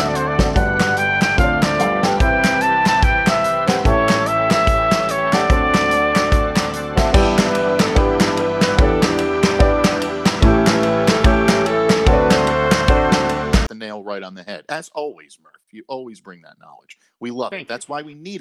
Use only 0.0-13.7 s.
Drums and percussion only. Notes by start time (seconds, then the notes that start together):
0.15 closed hi-hat
0.39 kick, snare, closed hi-hat
0.56 kick, closed hi-hat
0.80 snare, clap, closed hi-hat
0.97 closed hi-hat
1.21 snare, clap, closed hi-hat
1.38 kick, closed hi-hat
1.62 snare, clap, closed hi-hat
1.79 closed hi-hat
2.03 snare, clap, closed hi-hat
2.20 kick, closed hi-hat
2.44 snare, clap, closed hi-hat
2.61 closed hi-hat
2.86 snare, clap, closed hi-hat
3.02 kick, closed hi-hat
3.27 snare, clap, closed hi-hat
3.44 closed hi-hat
3.68 snare, clap, closed hi-hat
3.85 kick, closed hi-hat
4.09 snare, clap, closed hi-hat
4.26 closed hi-hat
4.50 snare, clap, closed hi-hat
4.67 kick, closed hi-hat
4.92 snare, clap, closed hi-hat
5.09 closed hi-hat
5.33 snare, clap, closed hi-hat
5.50 kick, closed hi-hat
5.74 snare, clap, closed hi-hat
5.91 closed hi-hat
6.15 snare, clap, closed hi-hat
6.32 kick, closed hi-hat
6.56 snare, clap, closed hi-hat
6.73 closed hi-hat
6.97 kick, snare, clap, closed hi-hat
7.14 kick, crash
7.38 snare, clap, ride
7.55 ride
7.79 snare, clap, ride
7.96 kick, ride
8.20 snare, clap, ride
8.37 ride
8.61 snare, clap, ride
8.78 kick, ride
9.03 snare, clap, ride
9.19 ride
9.43 snare, clap, ride
9.60 kick, ride
9.84 snare, clap, ride
10.02 ride
10.26 snare, clap, ride
10.42 kick, ride
10.67 snare, clap, ride
10.83 ride
11.08 snare, clap, ride
11.24 kick, ride
11.48 snare, clap, ride
11.66 ride
11.90 snare, clap, ride
12.06 kick, ride
12.31 snare, clap, ride
12.47 ride
12.71 snare, clap, ride
12.88 kick, ride
13.12 snare, clap, ride
13.29 ride
13.54 kick, snare, clap, ride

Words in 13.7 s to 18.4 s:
the nail right on the head. As always, Murph. You always bring that knowledge. We love Thank it. That's why we need